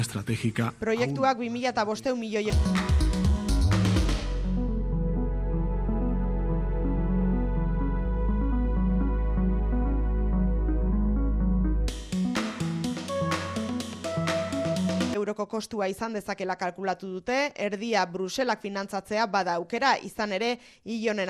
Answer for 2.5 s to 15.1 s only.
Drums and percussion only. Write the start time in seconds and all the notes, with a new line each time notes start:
2.52 kick, ride, tambourine
2.65 tambourine
2.76 clap, ride, tambourine
2.89 kick, ride
3.00 tambourine
3.13 ride, tambourine
3.25 kick, ride, tambourine
3.48 ride, tambourine
3.61 tambourine
3.72 snare, clap, ride, tambourine
3.85 snare, ride
3.96 snare, ride, tambourine
4.09 snare, ride, tambourine
11.88 kick, ride
12.12 ride
12.36 snare, clap, ride
12.60 ride
12.84 ride
12.97 snare
13.08 ride
13.32 snare, clap, ride
13.56 kick, ride
13.69 kick
13.80 kick, ride
13.93 kick
14.04 snare, ride
14.28 snare, clap, ride
14.52 ride
14.65 snare
14.76 ride
14.89 snare
15.01 snare, ride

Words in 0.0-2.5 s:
estratégica. Proiektuak 2008 milioi